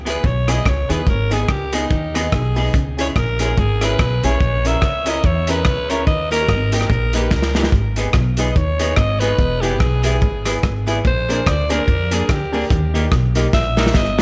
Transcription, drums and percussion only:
0.06 closed hi-hat
0.24 kick
0.48 cross-stick, closed hi-hat
0.66 kick, cross-stick
0.90 closed hi-hat
1.07 kick, cabasa
1.31 closed hi-hat, cabasa
1.49 kick, cross-stick, cabasa
1.73 closed hi-hat, cabasa
1.91 kick, cabasa
2.15 cross-stick, closed hi-hat, cabasa
2.32 kick, cross-stick, cabasa
2.56 open hi-hat, cabasa
2.74 kick, hi-hat pedal, cabasa
2.98 closed hi-hat, cabasa
3.16 kick, cross-stick, cabasa
3.39 closed hi-hat, cabasa
3.57 kick, cabasa
3.81 cross-stick, closed hi-hat, cabasa
3.99 kick, cross-stick, cabasa
4.23 closed hi-hat, cabasa
4.41 kick, cabasa
4.65 closed hi-hat, cabasa
4.82 kick, cross-stick, cabasa
5.06 closed hi-hat, cabasa
5.24 kick, cabasa
5.47 closed hi-hat, cabasa
5.65 kick, cross-stick, cabasa
5.90 closed hi-hat, cabasa
6.07 kick, cabasa
6.31 closed hi-hat, cabasa
6.49 kick, cross-stick, cabasa
6.72 closed hi-hat, cabasa
6.81 cross-stick
6.90 kick, cabasa
7.13 closed hi-hat, cabasa
7.31 kick, snare, cabasa
7.42 snare
7.55 snare, cabasa
7.63 snare
7.72 kick, cabasa
7.96 closed hi-hat, cabasa
8.13 kick, cross-stick, cabasa
8.37 closed hi-hat, cabasa
8.56 kick, cabasa
8.79 closed hi-hat, cabasa
8.96 kick, cross-stick, cabasa
9.20 closed hi-hat, cabasa
9.39 kick, cabasa
9.62 closed hi-hat, cabasa
9.80 kick, cross-stick, cabasa
10.03 closed hi-hat, cabasa
10.21 kick, cabasa
10.45 cross-stick, closed hi-hat, cabasa
10.63 kick, cross-stick, cabasa
10.87 closed hi-hat, cabasa
11.05 kick, cabasa
11.29 closed hi-hat, cabasa
11.46 kick, cross-stick, cabasa
11.69 closed hi-hat, cabasa
11.88 kick, cabasa
12.11 closed hi-hat, cabasa
12.29 kick, cross-stick, cabasa
12.53 open hi-hat, cabasa
12.70 kick, hi-hat pedal, cabasa
12.95 closed hi-hat, cabasa
13.12 kick, cross-stick, cabasa
13.35 closed hi-hat, cabasa
13.53 kick, snare, cabasa
13.77 snare, cabasa
13.86 snare
13.94 kick, snare, cabasa

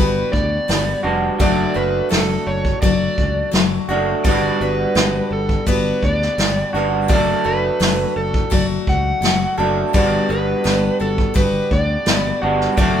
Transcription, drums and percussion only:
0.33 kick
0.69 snare, open hi-hat
1.40 kick, open hi-hat
2.11 snare, open hi-hat
2.65 kick
2.83 kick, open hi-hat
3.18 kick
3.53 snare, open hi-hat
4.24 kick, open hi-hat
4.95 snare, open hi-hat
5.49 kick
5.66 kick, open hi-hat
6.03 kick
6.22 snare
6.38 snare, open hi-hat
7.09 kick, open hi-hat
7.81 snare, open hi-hat
8.34 kick
8.52 kick, open hi-hat
8.87 kick
9.23 snare, open hi-hat
9.94 kick, open hi-hat
10.65 snare, open hi-hat
11.18 kick
11.36 kick, open hi-hat
11.71 kick
12.06 snare, open hi-hat
12.61 snare
12.77 kick, open hi-hat

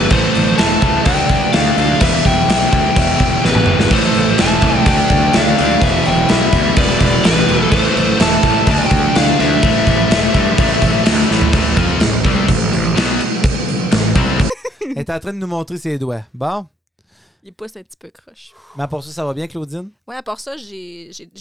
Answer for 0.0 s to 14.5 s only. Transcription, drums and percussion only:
0.10 kick, crash
0.35 crash
0.58 snare, crash
0.82 kick, crash
1.05 kick, crash
1.29 kick, crash
1.53 snare, crash
1.78 crash
2.00 kick, crash
2.25 kick, crash
2.49 snare, crash
2.73 kick, crash
2.96 kick, crash
3.20 kick, crash
3.45 snare
3.55 mid tom
3.66 mid tom
3.80 snare
3.91 kick, crash
4.14 crash
4.38 snare, crash
4.62 kick, crash
4.86 kick, crash
5.10 kick, crash
5.33 snare, crash
5.58 crash
5.82 kick, crash
6.05 crash
6.29 snare, crash
6.52 kick, crash
6.76 kick, crash
7.01 kick, crash
7.24 snare, crash
7.48 crash
7.72 kick, crash
7.97 crash
8.20 snare, crash
8.43 kick, crash
8.67 kick, crash
8.91 kick, crash
9.15 snare, crash
9.40 crash
9.63 kick, crash
9.87 kick, crash
10.11 snare, crash
10.34 kick, crash
10.58 kick, crash
10.82 kick, crash
11.06 snare, crash
11.31 snare
11.41 floor tom
11.53 kick, crash
11.77 kick, crash
12.00 snare, crash
12.25 kick, crash
12.48 kick, crash
12.73 crash
12.97 snare, crash
13.21 crash
13.44 kick, crash
13.68 crash
13.92 snare, crash
14.16 kick, crash
14.40 kick, crash

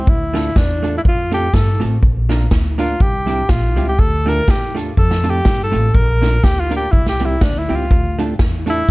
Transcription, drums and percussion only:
0.07 kick
0.35 snare, closed hi-hat
0.56 kick, snare
0.84 closed hi-hat
1.05 kick
1.32 closed hi-hat
1.54 kick, snare
1.82 closed hi-hat
2.03 kick
2.30 snare, closed hi-hat
2.51 kick, snare
2.79 closed hi-hat
3.00 kick
3.28 closed hi-hat
3.49 kick, snare
3.77 closed hi-hat
3.99 kick
4.28 closed hi-hat
4.48 kick, snare
4.77 closed hi-hat
4.97 kick
5.11 snare
5.24 closed hi-hat
5.45 kick, snare
5.73 closed hi-hat
5.95 kick
6.22 snare, closed hi-hat
6.44 kick, snare
6.72 closed hi-hat
6.93 kick
7.06 snare
7.19 closed hi-hat
7.41 kick, snare
7.69 open hi-hat
7.91 kick, hi-hat pedal
8.19 closed hi-hat
8.39 kick, snare
8.67 closed hi-hat

